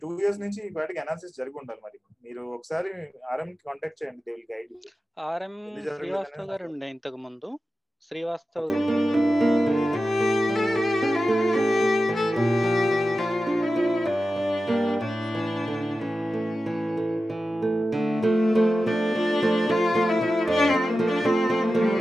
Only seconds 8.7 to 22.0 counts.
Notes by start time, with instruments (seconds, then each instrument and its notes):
Already playing: nylon-string guitar G2 D4
8.73 cello D4
8.88 nylon-string guitar A#3
9.13 nylon-string guitar D4, cello E4
9.41 nylon-string guitar A#3
9.66 nylon-string guitar D3
9.74 cello F4
9.93 nylon-string guitar A2, cello G4
10.20 nylon-string guitar A3
10.49 nylon-string guitar G3
10.55 cello A4
10.76 nylon-string guitar A3, cello G4
11.02 nylon-string guitar C#4
11.15 cello F4
11.28 nylon-string guitar A3
11.53 nylon-string guitar C#4, cello G4
11.81 nylon-string guitar A3
12.09 nylon-string guitar E3
12.16 cello A4
12.35 nylon-string guitar A#2, cello G4
12.63 nylon-string guitar F3
12.91 nylon-string guitar E3
13.18 nylon-string guitar F3, cello F4
13.47 nylon-string guitar D4
13.63 cello E4
13.76 nylon-string guitar F3
14.05 nylon-string guitar G2, cello D4
14.36 nylon-string guitar G3
14.67 nylon-string guitar G3 A#3
15.01 nylon-string guitar A2, cello D4
15.35 nylon-string guitar E3
15.68 nylon-string guitar D3
15.99 nylon-string guitar E3, cello C#4
16.34 nylon-string guitar A3
16.66 nylon-string guitar E3
16.97 nylon-string guitar A3
17.30 nylon-string guitar E3
17.62 nylon-string guitar A3
17.92 nylon-string guitar D3, cello A3
18.23 nylon-string guitar F3 A3
18.55 nylon-string guitar F3 A3
18.86 nylon-string guitar F3 A3, cello D4
19.15 nylon-string guitar F3 A3
19.42 nylon-string guitar F3 A3
19.69 nylon-string guitar F3 A3, cello F4
19.95 nylon-string guitar F3 A3
20.09 cello E4
20.21 nylon-string guitar F3 A3
20.47 nylon-string guitar F2, cello D4
20.69 cello C4
20.74 nylon-string guitar F3 A3
20.87 cello A#3
20.99 nylon-string guitar F3 A3
21.07 cello D4
21.24 nylon-string guitar F3 A3, cello C4
21.50 nylon-string guitar F3 A3
21.62 cello A#3
21.74 nylon-string guitar F3 A3
21.81 cello G3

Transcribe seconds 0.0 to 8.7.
టూ ఇయర్స్ నుంచి వాటికి అనాలిసిస్ జరిగి ఉండాలి మరి. మీరు ఒకసారి ఆర్ఎం కాంటాక్ట్ చేయండి they will guide RM Srivastav garu ఉండే ఇంతకు ముందు. శ్రీవాస్తవ్